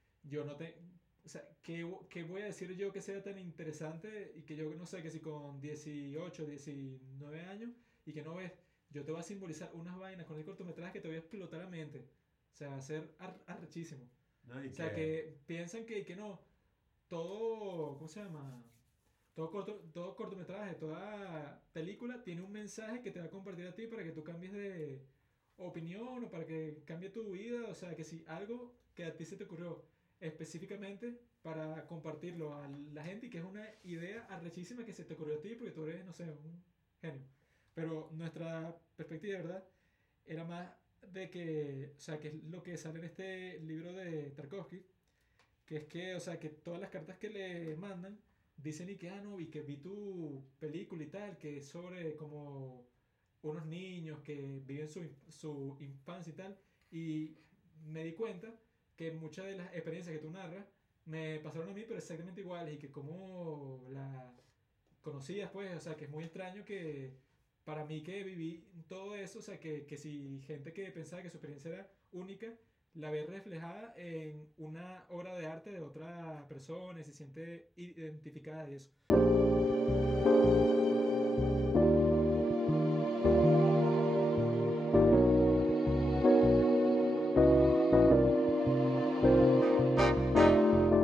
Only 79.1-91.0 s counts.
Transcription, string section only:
79.10 81.73 C3 medium
79.10 81.73 G#3 medium
79.10 81.73 A#3 medium
79.10 81.71 D5 medium
79.14 81.73 G5 medium
81.75 87.32 D#3 medium
81.75 85.08 G3 medium
81.75 85.09 F4 medium
81.75 87.32 A#4 medium
81.75 85.09 D5 medium
85.12 88.08 B3 medium
85.12 88.09 C#4 medium
85.12 87.34 F#4 medium
87.36 88.10 E3 medium
87.36 88.11 F#4 medium
87.36 88.10 D#5 medium
88.11 91.04 D#3 medium
88.11 90.33 A#3 medium
88.11 90.33 C4 medium
88.11 90.33 F4 medium
88.11 91.04 D5 medium
90.36 91.04 G3 medium
90.36 91.04 A3 medium
90.36 91.04 F4 medium

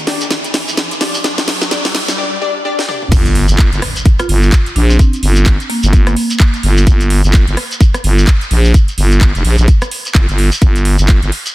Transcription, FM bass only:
3.12 3.47 G1 loud
3.49 3.70 G1 medium
3.72 3.81 G1 loud
4.29 4.51 G1 loud
4.76 4.98 A#1 loud
5.23 5.58 G1 loud
5.83 6.15 G1 loud
6.63 6.85 G1 loud
6.87 7.22 G1 loud
7.24 7.45 G1 medium
7.48 7.56 G1 loud
8.04 8.26 G1 loud
8.51 8.73 A#1 loud
8.98 9.33 G1 loud
9.35 9.43 F1 loud
9.45 9.56 A#1 loud
9.58 9.66 A#1 loud
10.15 10.26 G1 medium
10.29 10.50 G1 loud
10.62 10.97 G1 medium
10.99 11.20 G1 medium
11.22 11.31 G1 loud

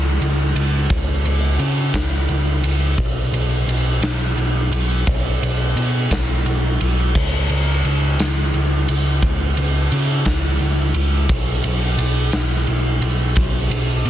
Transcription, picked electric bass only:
0.00 0.17 C#2 medium
0.21 0.52 C#2 medium
0.55 0.86 C#2 medium
0.90 1.21 C#2 loud
1.25 1.55 C#2 medium
1.59 1.90 C#3 medium
1.94 2.25 C#2 medium
2.29 2.60 C#2 medium
2.63 2.94 C#2 medium
2.98 3.29 B1 medium
3.33 3.63 B1 medium
3.67 3.98 B1 medium
4.01 4.32 B1 medium
4.37 4.68 B1 loud
4.71 5.02 B1 medium
5.07 5.37 B1 medium
5.42 5.72 B1 medium
5.76 6.06 B2 medium
6.11 6.41 B1 medium
6.45 6.76 B1 medium
6.81 7.11 B1 medium
7.15 7.45 C#2 medium
7.50 7.80 C#2 medium
7.85 8.15 C#2 medium
8.19 8.49 C#2 medium
8.54 8.84 C#2 medium
8.89 9.19 C#2 medium
9.23 9.53 C#2 loud
9.57 9.88 C#2 medium
9.92 10.22 C#3 medium
10.25 10.56 C#2 medium
10.60 10.91 C#2 loud
10.94 11.25 C#2 loud
11.29 11.60 B1 loud
11.64 11.95 B1 medium
11.98 12.29 B1 medium
12.33 12.64 B1 medium
12.68 12.99 B1 medium
13.01 13.32 B1 medium
13.37 13.68 B1 loud
13.70 14.01 B1 medium
14.05 14.09 B2 medium

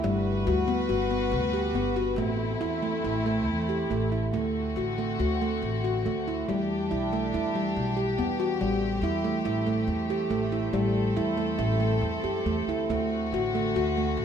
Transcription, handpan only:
0.04 0.35 G3 medium
0.47 0.62 F#4 medium
0.68 0.83 B3 medium
0.89 1.05 F#4 medium
1.11 1.41 B3 medium
1.53 1.69 G4 medium
1.75 1.90 B3 medium
1.96 2.12 F#4 medium
2.18 2.49 A3 medium
2.61 2.76 E4 medium
2.82 2.98 A3 medium
3.04 3.20 E4 medium
3.26 3.57 A3 medium
3.69 3.84 G4 medium
3.91 4.06 A3 medium
4.12 4.27 E4 medium
4.34 4.65 A3 medium
4.77 4.93 F#4 medium
4.98 5.14 A3 medium
5.20 5.35 F#4 medium
5.41 5.72 A3 medium
5.84 6.00 F#4 medium
6.06 6.21 A3 medium
6.28 6.43 E4 medium
6.49 6.79 G3 medium
6.91 7.06 E4 medium
7.13 7.28 A3 medium
7.34 7.50 E4 medium
7.55 7.86 G3 medium
7.97 8.12 G4 medium
8.18 8.34 B3 medium
8.40 8.55 F#4 medium
8.61 8.91 G3 medium
9.04 9.19 E4 medium
9.24 9.40 A3 medium
9.45 9.61 E4 medium
9.67 9.98 A3 medium
10.10 10.25 G4 medium
10.31 10.46 A3 medium
10.52 10.68 E4 medium
10.73 11.04 G3 medium
11.17 11.32 E4 medium
11.37 11.53 A3 medium
11.59 11.74 E4 medium
11.80 12.11 A3 medium
12.24 12.39 G4 medium
12.46 12.62 A3 medium
12.69 12.84 E4 medium
12.90 13.21 A3 medium
13.34 13.49 F#4 medium
13.55 13.70 A3 medium
13.76 13.91 F#4 medium
13.97 14.25 A3 medium

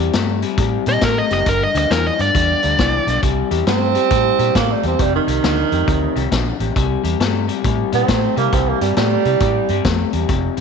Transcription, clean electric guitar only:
0.00 0.12 C3 medium
0.00 0.13 G3 medium
0.14 0.40 C3 medium
0.14 0.40 A3 medium
0.42 0.56 C3 medium
0.42 0.57 G3 medium
0.59 0.84 C3 medium
0.59 0.84 G3 medium
0.87 1.01 C3 medium
0.87 1.01 G3 medium
1.03 1.28 C3 medium
1.03 1.28 A3 medium
1.30 1.45 C3 medium
1.30 1.45 G3 medium
1.47 1.72 G2 medium
1.47 1.72 D3 medium
1.74 1.89 G2 medium
1.74 1.89 D3 medium
1.90 2.16 G2 medium
1.90 2.16 E3 medium
2.18 2.33 G2 medium
2.18 2.33 D3 medium
2.34 2.60 G2 medium
2.34 2.60 D3 medium
2.63 2.77 G2 medium
2.63 2.77 D3 medium
2.79 3.04 G2 medium
2.79 3.04 E3 medium
3.07 3.21 G2 medium
3.07 3.22 D3 medium
3.23 3.48 C3 medium
3.23 3.49 G3 medium
3.51 3.65 C3 medium
3.51 3.65 G3 medium
3.67 3.92 C3 medium
3.67 3.92 A3 medium
3.95 4.09 C3 medium
3.95 4.09 G3 medium
4.11 4.36 C3 medium
4.11 4.37 G3 medium
4.39 4.53 C3 medium
4.39 4.54 G3 medium
4.55 4.81 C3 medium
4.55 4.81 A3 medium
4.83 4.98 C3 medium
4.83 4.98 G3 medium
4.99 5.25 F2 medium
4.99 5.25 C3 medium
5.27 5.42 F2 medium
5.27 5.42 C3 medium
5.43 5.69 F2 medium
5.43 5.69 D3 medium
5.72 5.86 F2 medium
5.72 5.86 C3 medium
5.87 6.13 F2 medium
5.87 6.13 C3 medium
6.16 6.30 F2 medium
6.16 6.30 C3 medium
6.31 6.57 F2 medium
6.31 6.57 D3 medium
6.60 6.74 F2 medium
6.60 6.74 C3 medium
6.76 7.01 C3 medium
6.76 7.02 G3 medium
7.04 7.18 C3 medium
7.04 7.18 G3 medium
7.20 7.46 C3 medium
7.20 7.46 A3 medium
7.48 7.62 C3 medium
7.48 7.63 G3 medium
7.65 7.90 C3 medium
7.65 7.90 G3 medium
7.92 8.07 C3 medium
7.92 8.07 G3 medium
8.08 8.34 C3 medium
8.08 8.34 A3 medium
8.36 8.51 C3 medium
8.36 8.51 G3 medium
8.52 8.78 C3 medium
8.52 8.78 G3 medium
8.81 8.95 C3 medium
8.81 8.96 G3 medium
8.97 9.22 C3 medium
8.97 9.22 A3 medium
9.26 9.40 C3 medium
9.26 9.40 G3 medium
9.41 9.66 C3 medium
9.41 9.67 G3 loud
9.70 9.84 C3 medium
9.70 9.84 G3 medium
9.85 10.10 C3 medium
9.85 10.11 A3 medium
10.13 10.27 C3 medium
10.13 10.28 G3 medium
10.29 10.54 F2 medium
10.29 10.55 C3 medium
10.57 10.60 F2 medium
10.57 10.60 C3 medium

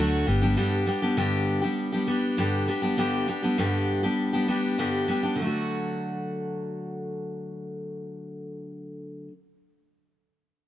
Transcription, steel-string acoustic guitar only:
0.00 0.28 D3 medium
0.00 0.26 F#3 medium
0.00 0.27 A3 medium
0.00 0.27 D4 medium
0.00 0.28 F#4 medium
0.27 0.42 G3 medium
0.27 0.42 B3 medium
0.27 0.41 D4 medium
0.27 0.41 G4 medium
0.42 0.56 G3 soft
0.42 0.56 B3 soft
0.42 0.56 D4 soft
0.42 0.56 G4 soft
0.56 0.87 G2 medium
0.56 0.87 D3 medium
0.56 0.85 G3 medium
0.56 0.86 B3 medium
0.56 0.87 D4 medium
0.56 0.87 G4 medium
0.87 1.02 G3 medium
0.87 1.02 B3 medium
0.87 1.02 D4 medium
0.87 1.01 G4 medium
1.02 1.16 G3 soft
1.02 1.17 B3 soft
1.02 1.17 D4 medium
1.02 1.17 G4 soft
1.17 1.62 G2 medium
1.17 1.62 D3 medium
1.17 1.63 G3 medium
1.17 1.62 B3 medium
1.17 1.62 D4 medium
1.17 1.60 G4 medium
1.62 1.93 G3 soft
1.62 1.93 B3 soft
1.62 1.92 D4 soft
1.62 1.91 G4 medium
1.92 2.06 G3 soft
1.92 2.07 B3 soft
1.92 2.07 D4 soft
1.92 2.08 G4 medium
2.07 2.37 G3 medium
2.07 2.37 B3 medium
2.07 2.37 D4 medium
2.07 2.38 G4 medium
2.37 2.68 G2 medium
2.37 2.68 D3 medium
2.37 2.66 G3 medium
2.37 2.67 B3 medium
2.37 2.68 D4 medium
2.37 2.68 G4 medium
2.67 2.83 G3 medium
2.67 2.82 B3 medium
2.67 2.82 D4 medium
2.67 2.81 G4 medium
2.82 2.97 G3 soft
2.82 2.97 B3 soft
2.82 2.98 D4 soft
2.82 2.97 G4 medium
2.97 3.28 G2 medium
2.97 3.28 D3 medium
2.97 3.26 G3 medium
2.97 3.27 B3 medium
2.97 3.27 D4 medium
2.97 3.28 G4 medium
3.28 3.43 G3 soft
3.28 3.43 B3 medium
3.28 3.42 D4 medium
3.28 3.41 G4 medium
3.43 3.57 G3 soft
3.43 3.58 B3 soft
3.43 3.58 D4 soft
3.43 3.58 G4 soft
3.58 4.03 G2 medium
3.58 4.03 D3 medium
3.58 4.03 G3 medium
3.58 4.03 B3 medium
3.58 4.03 D4 medium
3.58 4.02 G4 medium
4.03 4.34 G3 soft
4.03 4.33 B3 soft
4.03 4.32 D4 soft
4.03 4.32 G4 soft
4.33 4.47 G3 soft
4.33 4.47 B3 soft
4.33 4.48 D4 soft
4.33 4.48 G4 medium
4.48 4.78 G3 medium
4.48 4.78 B3 medium
4.48 4.78 D4 medium
4.48 4.79 G4 medium
4.78 5.08 G2 medium
4.78 5.09 D3 medium
4.78 5.07 G3 medium
4.78 5.08 B3 medium
4.78 5.08 D4 medium
4.78 5.09 G4 medium
5.08 5.23 G3 medium
5.08 5.23 B3 medium
5.08 5.23 D4 medium
5.08 5.22 G4 medium
5.23 5.38 G3 soft
5.23 5.39 B3 soft
5.23 5.39 D4 soft
5.23 5.38 G4 soft
5.36 9.28 D3 medium
5.36 9.29 F#3 medium
5.42 9.31 A3 medium
5.42 9.32 D4 medium
5.47 9.33 F#4 medium

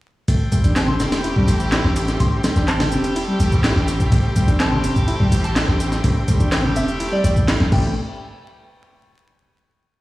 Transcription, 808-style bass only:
0.28 0.37 A1 loud
0.64 1.01 A1 loud
1.00 1.31 E1 loud
1.48 1.79 A1 loud
1.84 2.15 A1 loud
2.20 2.29 A1 loud
2.56 2.93 A1 loud
2.92 3.23 E1 loud
3.40 3.71 A1 loud
3.76 4.07 A1 loud
4.12 4.21 A1 loud
4.48 4.85 A1 loud
4.84 5.15 E1 loud
5.32 5.63 A1 loud
5.68 5.99 A1 loud
6.04 6.13 A1 loud
6.40 6.77 A1 loud
6.76 7.07 E1 loud
7.24 7.55 A1 medium
7.60 7.71 A1 loud
7.72 7.94 A1 loud

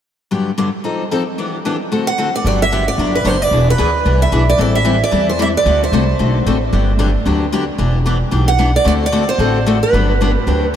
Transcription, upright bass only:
2.44 2.87 G1 medium
2.98 3.21 G1 medium
3.25 3.47 F#1 medium
3.51 3.73 E1 medium
3.79 4.01 D2 medium
4.05 4.28 C2 medium
4.32 4.55 B1 medium
4.59 5.01 A1 medium
5.12 5.55 E2 medium
5.65 5.87 D2 medium
5.92 6.15 C2 medium
6.19 6.42 B1 medium
6.46 6.69 A1 medium
6.73 7.15 G1 medium
7.26 7.68 D2 medium
7.79 8.21 E1 medium
8.32 8.75 B1 medium
8.85 9.28 D2 medium
9.38 9.81 A1 medium
9.93 10.35 G1 medium
10.47 10.76 D2 medium

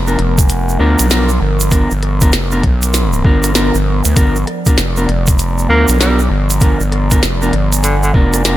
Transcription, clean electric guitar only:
0.07 0.19 B3 medium
0.07 0.19 D4 medium
0.07 0.19 F4 medium
0.07 0.19 A#4 medium
0.79 1.08 B3 loud
0.79 1.07 D4 medium
0.79 1.07 F4 medium
0.79 1.07 A#4 loud
1.10 1.30 B3 loud
1.10 1.30 D4 medium
1.10 1.30 F4 medium
1.10 1.30 A#4 loud
1.71 1.91 B3 medium
1.71 1.91 D4 medium
1.71 1.91 F4 medium
1.71 1.91 A#4 loud
2.22 2.33 B3 medium
2.22 2.33 D4 medium
2.22 2.33 F4 medium
2.22 2.33 A#4 loud
2.52 2.63 B3 medium
2.52 2.63 D4 medium
2.52 2.63 F4 medium
2.52 2.63 A#4 medium
3.25 3.53 B3 loud
3.25 3.53 D4 medium
3.25 3.53 F4 medium
3.25 3.53 A#4 loud
3.55 3.75 B3 loud
3.55 3.75 D4 medium
3.55 3.75 F4 medium
3.55 3.75 A#4 loud
4.16 4.36 B3 loud
4.16 4.36 D4 medium
4.16 4.36 F4 medium
4.16 4.36 A#4 loud
4.67 4.78 B3 medium
4.67 4.78 D4 medium
4.67 4.78 F4 medium
4.67 4.78 A#4 loud
4.97 5.09 B3 medium
4.97 5.09 D4 medium
4.97 5.08 F4 medium
4.97 5.09 A#4 medium
5.70 5.98 B3 loud
5.70 5.98 D4 medium
5.70 5.98 F4 medium
5.70 5.98 A#4 loud
6.00 6.20 B3 loud
6.00 6.20 D4 medium
6.00 6.20 F4 medium
6.00 6.20 A#4 loud
6.61 6.81 B3 loud
6.61 6.81 D4 medium
6.61 6.81 F4 medium
6.61 6.81 A#4 loud
7.11 7.23 B3 medium
7.11 7.23 D4 medium
7.11 7.23 F4 medium
7.11 7.23 A#4 loud
7.42 7.53 B3 medium
7.42 7.53 D4 medium
7.42 7.53 F4 medium
7.42 7.53 A#4 medium
8.14 8.42 B3 loud
8.14 8.42 D4 medium
8.14 8.42 F4 loud
8.14 8.42 A#4 loud
8.45 8.57 B3 loud
8.45 8.57 D4 medium
8.45 8.57 F4 medium
8.45 8.57 A#4 loud

